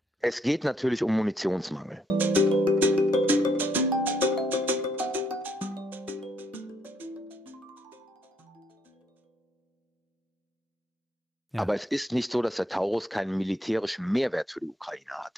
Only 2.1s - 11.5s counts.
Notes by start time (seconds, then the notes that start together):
Already playing: G3 D5
2.20 C5, maracas
2.35 D4 G4, maracas
2.51 B4
2.67 G4
2.82 D4 G4, maracas
2.98 G4
3.13 B4 C5
3.29 D4, maracas
3.45 C5
3.60 D5, maracas
3.75 C4, maracas
3.92 G5
4.06 F#5, maracas
4.21 G4 C5, maracas
4.38 E5
4.51 C5, maracas
4.68 G4 C5, maracas
4.84 C5
4.98 E5 F#5, maracas
5.14 G4, maracas
5.31 F#5
5.45 G5, maracas
5.61 G3, maracas
5.77 D5
5.92 C5, maracas
6.08 D4 G4, maracas
6.23 B4
6.38 G4, maracas
6.54 A3 A4, maracas
6.69 A4
6.85 C5 D5, maracas
7.00 E4, maracas
7.16 D5
7.31 E5, maracas
7.46 C4, maracas
7.54 C6
7.62 D6
7.69 C6
7.77 B5, maracas
7.85 A5
7.92 G4 C5 B5, maracas
8.00 A5
8.08 G5
8.16 F#5
8.23 C5 E5, maracas
8.31 F#5
8.39 E3 G5, maracas
8.47 A5
8.55 E4 G5
8.62 F#5
8.70 A4 E5, maracas
8.77 D5
8.85 B3 C5, maracas
8.93 B4
9.01 A4 C5
9.08 D5
9.16 C5, maracas
9.24 B4